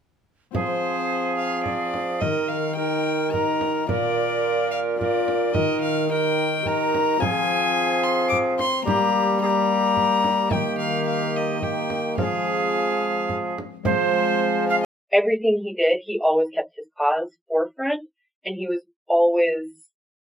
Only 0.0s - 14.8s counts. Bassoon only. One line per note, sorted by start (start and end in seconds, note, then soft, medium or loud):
0.54 2.23 F3 medium
2.21 3.88 D#3 medium
3.88 5.56 A#2 medium
5.54 7.19 D#3 medium
7.20 8.69 F3 medium
8.86 10.48 G3 medium
10.51 12.14 D#3 medium
12.18 13.56 F3 medium
13.86 14.85 F3 medium